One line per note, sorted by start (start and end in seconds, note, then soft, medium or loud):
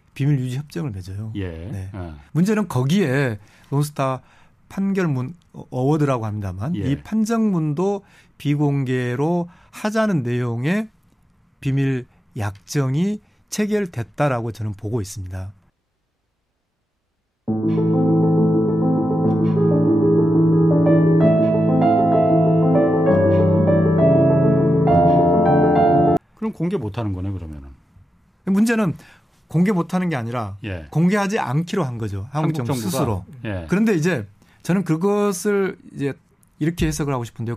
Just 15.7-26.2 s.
17.48 19.21 A2 soft
17.63 17.87 E3 soft
17.77 18.02 A4 soft
17.93 18.17 C4 soft
18.08 18.32 E3 soft
18.23 18.46 A4 soft
18.37 18.61 A3 soft
18.53 18.76 E3 soft
18.68 18.91 A4 soft
18.82 19.05 C4 soft
18.96 19.19 E3 soft
19.10 19.25 A4 soft
19.24 21.17 A2 soft
19.39 19.64 E3 soft
19.56 19.80 G#4 soft
19.71 19.96 D4 soft
19.87 20.12 E3 soft
20.02 20.28 G#4 soft
20.18 20.45 A3 soft
20.35 20.62 E3 soft
20.52 20.80 G#4 soft
20.71 20.99 D4 soft
20.86 21.16 E3 soft
20.86 21.21 D5 medium
21.06 21.22 G#4 soft
21.20 23.06 A2 soft
21.20 21.84 E5 medium
21.39 21.64 E3 soft
21.54 21.79 A4 soft
21.69 21.94 C4 soft
21.81 22.09 E3 soft
21.81 22.14 F5 medium
21.99 22.24 A4 soft
22.12 22.40 A3 soft
22.12 22.76 E5 medium
22.30 22.56 E3 soft
22.46 22.72 A4 soft
22.62 22.87 C4 soft
22.75 23.02 E3 soft
22.75 23.07 D5 medium
22.93 23.09 A4 soft
23.06 24.85 G2 soft
23.06 23.68 C#5 medium
23.24 23.49 E3 soft
23.39 23.64 A4 soft
23.55 23.79 A3 soft
23.67 23.93 E3 soft
23.67 23.98 D5 medium
23.86 24.09 A4 soft
23.98 24.24 C#3 soft
23.98 24.58 E5 medium
24.15 24.38 E3 soft
24.30 24.53 A4 soft
24.44 24.68 A3 soft
24.60 24.83 E3 soft
24.74 24.89 A4 soft
24.87 26.17 F2 soft
24.87 25.47 F5 medium
25.04 25.27 D3 soft
25.19 25.42 A4 soft
25.33 25.57 A3 soft
25.45 25.71 D3 soft
25.45 25.76 G5 medium
25.63 25.86 A4 soft
25.75 26.01 F3 soft
25.75 26.17 F5 medium
25.93 26.16 D3 soft
26.07 26.17 A4 soft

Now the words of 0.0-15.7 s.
비밀 유지 협정을 맺어요. 예. 네. 어. 문제는 거기에 론스타 판결문 어워드라고 합니다만 예. 이 판정문도 비공개로 하자는 내용의 비밀 약정이 체결됐다라고 저는 보고 있습니다.